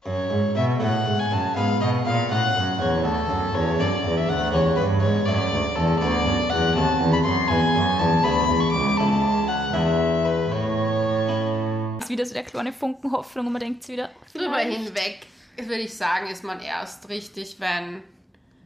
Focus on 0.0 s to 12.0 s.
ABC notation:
X:1
M:6/8
L:1/16
Q:3/8=80
K:F#m
V:1 name="Violin"
c4 e2 f3 g a2 | ^e2 ^d2 e2 f4 c2 | A4 c2 d3 e f2 | c2 B2 c2 d4 A2 |
[K:A] d4 f2 a3 b ^b2 | g4 a2 b3 c' d'2 | a4 f2 e4 B2 | c8- c2 z2 |]
V:2 name="Harpsichord"
z6 [A,Ac]6 | [B,GB]6 [CFA]6 | z6 [DFA]6 | [C=G]6 [A,FA]6 |
[K:A] [B,FA]6 [^B,FA]6 | [B,EB]6 [B,EG]6 | [CEA]6 [DEG]6 | z6 [CEA]6 |]
V:3 name="Harpsichord" clef=bass
F,,2 G,,2 B,,2 A,,2 G,,2 F,,2 | G,,2 B,,2 ^A,,2 =A,,2 F,,2 E,,2 | D,,2 F,,2 E,,2 F,,2 E,,2 D,,2 | E,,2 =G,,2 ^G,,2 F,,2 D,,2 E,,2 |
[K:A] D,,2 F,,2 E,,2 ^D,,2 E,,2 F,,2 | E,,2 F,,2 E,,2 D,,2 E,,2 C,,2 | C,,6 E,,6 | A,,8- A,,2 z2 |]
V:4 name="Cello" clef=bass
F,,2 G,,2 B,,2 A,,2 G,,2 F,,2 | G,,2 B,,2 ^A,,2 =A,,2 F,,2 E,,2 | D,,2 F,,2 E,,2 F,,2 E,,2 D,,2 | E,,2 =G,,2 ^G,,2 F,,2 D,,2 E,,2 |
[K:A] D,,2 F,,2 E,,2 ^D,,2 E,,2 F,,2 | E,,2 F,,2 E,,2 D,,2 E,,2 C,,2 | C,,6 E,,6 | A,,8- A,,2 z2 |]